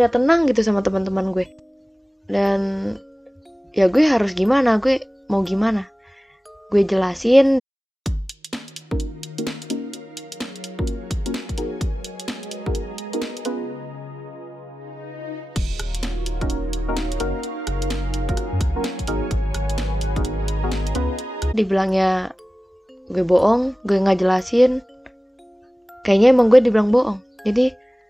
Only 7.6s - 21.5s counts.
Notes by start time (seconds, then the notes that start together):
8.06 D#3 D#4 F4 F#4 A#4 C#5, kick, closed hi-hat
8.21 A#4
8.29 open hi-hat
8.38 F5
8.45 closed hi-hat
8.53 snare
8.68 closed hi-hat
8.76 open hi-hat
8.91 A#3 C#4 D#4 F#4 A#4, kick
9.00 closed hi-hat
9.23 open hi-hat
9.38 A#3 C#4 D#4 F#4 A#4, closed hi-hat
9.47 snare
9.62 closed hi-hat
9.70 A#3 C#4 D#4 F#4 A#4, open hi-hat
9.93 F#3 G#4, closed hi-hat
10.17 open hi-hat
10.30 C#5, closed hi-hat
10.40 snare
10.56 closed hi-hat
10.64 open hi-hat
10.68 G#5
10.79 A#3 C#4 F4 F#4 A#4, kick
10.87 closed hi-hat
11.11 kick, open hi-hat
11.26 A#3 C#4 F4 F#4 A#4, closed hi-hat
11.34 snare
11.49 kick, closed hi-hat
11.58 G#3 B3 D#4 F#4 G#4 A#4 B4 D#5, open hi-hat
11.81 kick, closed hi-hat
12.04 open hi-hat
12.15 D#5 A#5
12.20 closed hi-hat
12.28 snare
12.43 closed hi-hat
12.51 open hi-hat
12.66 B3 D#4 F#4 G#4 A#4, kick
12.75 closed hi-hat
12.98 open hi-hat
13.13 B3 D#4 F#4 G#4 A#4, closed hi-hat
13.22 snare
13.37 closed hi-hat
13.45 C#3 B3 C#4 F4 G#4 B4, open hi-hat
14.62 swell
15.56 D#1 D#4 F4 F#4 A#4 C#5, kick, closed hi-hat, crash
15.79 D#1, cross-stick, open hi-hat
15.95 closed hi-hat
16.03 A#4, snare, closed hi-hat
16.26 open hi-hat
16.41 A#3 C#4 D#4 F#4 A#4 F5, kick, closed hi-hat
16.50 D#1, closed hi-hat
16.73 open hi-hat
16.88 A#3 C#4 D#4 F#4 A#4
16.97 snare, closed hi-hat
17.12 closed hi-hat
17.20 F#1 A#3 C#4 D#4 F#4 A#4, open hi-hat
17.43 F#3 F4 G#4, closed hi-hat
17.67 F#1, cross-stick, open hi-hat
17.75 G#5
17.82 closed hi-hat
17.90 snare, closed hi-hat
18.06 C#5
18.14 open hi-hat
18.29 A#3 C#4 F4 F#4 A#4, kick, closed hi-hat
18.37 cross-stick, closed hi-hat
18.52 F#2
18.61 C#2, kick, cross-stick, open hi-hat
18.76 A#3 C#4 F4 F#4 A#4
18.84 snare, closed hi-hat
18.99 kick, closed hi-hat
19.07 G#1 B3 D#4 F#4 G#4 A#4 B4, open hi-hat
19.31 G#1, kick, closed hi-hat
19.54 G#1, cross-stick, open hi-hat
19.70 D#5, closed hi-hat
19.78 snare, closed hi-hat
19.95 A#5
20.01 open hi-hat
20.16 B3 D#4 F#4 G#4 A#4, kick, closed hi-hat
20.25 G#1, closed hi-hat
20.48 open hi-hat
20.63 B3 D#4 F#4 G#4 A#4
20.72 snare, closed hi-hat
20.87 closed hi-hat
20.95 C#2 B3 C#4 F4 G#4 B4, open hi-hat
21.19 closed hi-hat
21.42 C#2, cross-stick, open hi-hat